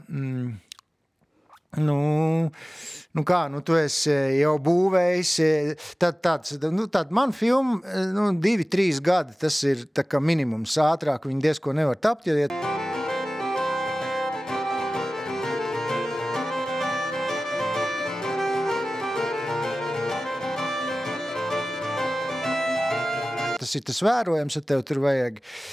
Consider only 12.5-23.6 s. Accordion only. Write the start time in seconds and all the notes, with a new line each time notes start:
Already playing: F4
12.62 G4
12.77 A4
12.93 A#4
13.08 C5
13.24 A4
13.39 G4
13.54 C5
14.35 A4
14.49 G4
14.64 G4
14.96 A#4
15.12 A4
15.27 G4
15.42 A#4
15.58 A4
15.73 A#4
15.89 C5
16.03 A#4
16.18 A#4
16.34 D5
16.44 D5
16.50 C5
16.66 C5
16.80 D5
17.12 C5
17.28 D5
17.44 D5
17.59 C5
17.75 D5
18.05 A4
18.22 G4
18.37 G4
18.68 A#4
18.84 A4
19.01 G4
19.16 A#4
19.32 A4
19.48 A#4
19.64 C5
19.80 A#4
19.94 A#4
20.08 D5
20.24 C5
20.40 C5
20.56 D5
20.87 C5
21.03 D5
21.18 D5
21.34 C5
21.49 D5
21.82 D5
21.97 C5
22.29 D5
22.43 E5
22.90 F5
23.36 F5